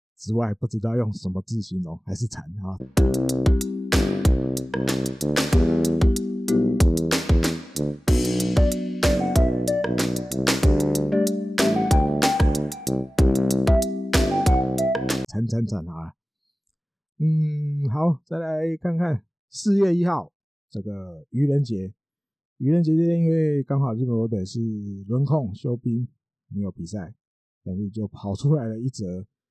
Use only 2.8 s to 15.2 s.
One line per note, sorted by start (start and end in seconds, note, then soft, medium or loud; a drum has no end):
2.97 3.47 C2 loud
2.97 3.13 G3 medium
2.97 3.13 C4 medium
2.97 3.13 E4 medium
2.97 3.13 G4 loud
2.97 kick loud
2.97 closed hi-hat medium
3.14 closed hi-hat medium
3.29 closed hi-hat medium
3.46 3.60 G3 medium
3.46 3.60 C4 medium
3.46 3.60 E4 medium
3.46 3.60 G4 medium
3.46 kick loud
3.61 closed hi-hat medium
3.93 4.18 G1 loud
3.93 4.08 G3 medium
3.93 4.08 C4 medium
3.93 4.09 E4 medium
3.93 4.09 G4 medium
3.93 kick loud
3.93 cross-stick medium
3.93 snare loud
3.93 closed hi-hat medium
4.25 4.63 C2 loud
4.25 kick loud
4.25 closed hi-hat medium
4.57 closed hi-hat medium
4.74 5.10 C2 medium
4.74 cross-stick medium
4.89 snare medium
4.89 closed hi-hat medium
5.06 closed hi-hat medium
5.21 5.46 D2 loud
5.21 closed hi-hat medium
5.37 cross-stick medium
5.37 snare loud
5.52 6.03 E2 loud
5.52 5.68 G3 medium
5.52 5.68 B3 medium
5.52 5.68 E4 medium
5.52 5.68 G4 loud
5.52 kick loud
5.52 closed hi-hat medium
5.85 closed hi-hat medium
6.01 6.15 G3 medium
6.01 6.15 B3 medium
6.01 6.15 E4 medium
6.01 6.15 G4 medium
6.01 kick medium
6.16 closed hi-hat medium
6.48 6.73 B1 medium
6.48 6.64 G3 medium
6.48 6.64 B3 medium
6.48 6.64 E4 medium
6.48 6.64 G4 medium
6.48 closed hi-hat medium
6.80 7.18 E2 loud
6.80 kick loud
6.80 closed hi-hat medium
6.97 closed hi-hat medium
7.12 cross-stick medium
7.12 snare loud
7.12 closed hi-hat medium
7.29 7.54 E2 medium
7.29 kick medium
7.44 snare medium
7.44 closed hi-hat medium
7.76 7.89 D2 medium
7.76 closed hi-hat medium
8.08 8.58 B1 loud
8.08 8.23 F#3 medium
8.08 8.23 B3 medium
8.08 8.23 D4 medium
8.08 8.23 F#4 loud
8.08 kick loud
8.08 closed hi-hat medium
8.08 crash medium
8.25 closed hi-hat medium
8.40 closed hi-hat medium
8.56 8.70 F#3 medium
8.56 8.70 B3 medium
8.56 8.70 D4 medium
8.56 8.71 F#4 medium
8.56 8.69 D5 medium
8.56 kick loud
8.72 closed hi-hat medium
9.03 9.28 F#1 loud
9.03 9.19 F#3 medium
9.03 9.19 B3 medium
9.03 9.19 D4 medium
9.03 9.19 F#4 medium
9.03 9.17 D5 medium
9.03 kick loud
9.03 cross-stick loud
9.03 snare loud
9.03 closed hi-hat medium
9.20 9.33 F#5 medium
9.35 9.74 B1 loud
9.35 9.49 E5 medium
9.35 kick loud
9.35 closed hi-hat medium
9.67 9.81 D5 medium
9.67 closed hi-hat medium
9.84 10.21 B1 medium
9.84 cross-stick medium
9.99 snare medium
9.99 closed hi-hat medium
10.16 closed hi-hat medium
10.31 10.56 C2 medium
10.31 closed hi-hat medium
10.48 cross-stick medium
10.48 snare loud
10.63 11.13 D2 loud
10.63 10.78 G3 medium
10.63 10.79 A3 medium
10.63 10.79 D4 medium
10.63 10.79 G4 loud
10.63 kick loud
10.63 closed hi-hat medium
10.80 closed hi-hat medium
10.95 closed hi-hat medium
11.12 11.26 G3 medium
11.12 11.26 A3 medium
11.12 11.26 D4 medium
11.12 11.26 G4 medium
11.12 11.24 D5 medium
11.27 closed hi-hat medium
11.59 11.84 A1 loud
11.59 11.74 G3 medium
11.59 11.74 A3 medium
11.59 11.74 D4 medium
11.59 11.75 G4 medium
11.59 11.73 E5 medium
11.59 cross-stick loud
11.59 snare loud
11.59 closed hi-hat medium
11.76 11.88 F#5 medium
11.91 12.29 D2 loud
11.91 12.05 G5 medium
11.91 kick loud
11.91 closed hi-hat medium
12.23 12.37 G5 medium
12.23 cross-stick medium
12.23 snare loud
12.23 closed hi-hat medium
12.40 12.65 D2 medium
12.40 kick medium
12.40 cross-stick medium
12.55 closed hi-hat medium
12.72 closed hi-hat medium
12.87 13.00 C2 loud
12.87 closed hi-hat medium
13.18 13.68 C2 loud
13.18 13.34 G3 medium
13.18 13.34 C4 medium
13.18 13.34 E4 medium
13.18 13.34 G4 loud
13.18 kick loud
13.18 closed hi-hat medium
13.35 closed hi-hat medium
13.51 closed hi-hat medium
13.67 13.81 G3 medium
13.67 13.81 C4 medium
13.67 13.81 E4 medium
13.67 13.81 G4 medium
13.67 13.80 E5 medium
13.67 kick loud
13.82 closed hi-hat medium
14.14 14.39 G1 loud
14.14 14.30 G3 medium
14.14 14.30 C4 medium
14.14 14.30 E4 medium
14.14 14.30 G4 medium
14.14 14.28 E5 medium
14.14 kick loud
14.14 cross-stick loud
14.14 snare loud
14.14 closed hi-hat medium
14.31 14.43 G5 medium
14.46 14.84 C2 loud
14.46 14.60 F#5 medium
14.46 kick loud
14.46 closed hi-hat medium
14.78 14.92 E5 medium
14.78 closed hi-hat medium
14.95 15.25 C2 medium
14.95 cross-stick medium
15.10 snare medium
15.10 closed hi-hat medium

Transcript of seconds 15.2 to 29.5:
惨惨惨啊！嗯，好，再来看看四月一号这个愚人节，愚人节这天，因为刚好日本火腿是轮空休兵，没有比赛，但是就跑出来了一则，